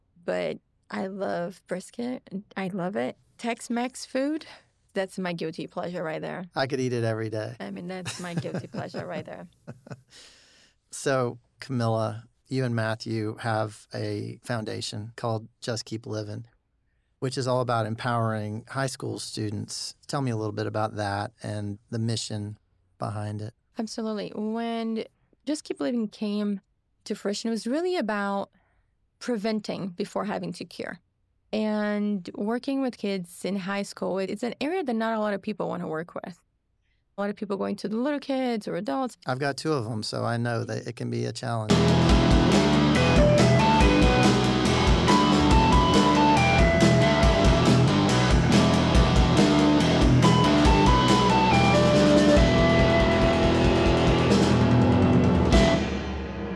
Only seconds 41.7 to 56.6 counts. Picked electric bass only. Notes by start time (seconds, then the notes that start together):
Already playing: E1
42.10 E1
42.52 D2
42.95 E1
43.16 E1
43.37 E1
43.59 D2
43.81 G1
44.02 B1
44.65 E1
45.08 D2
45.51 E1
45.93 D2
46.35 E1
46.59 E1
46.80 E1
47.01 D2
47.23 G1
47.45 E1
47.65 E1
47.87 G1
48.08 B1
48.31 E1
48.51 E1
48.95 E1
49.36 D2
49.79 E1
50.01 E1
50.21 E1
50.44 D2
50.65 G1
50.87 B1
51.50 E1
51.93 D2
52.37 E1
55.52 E1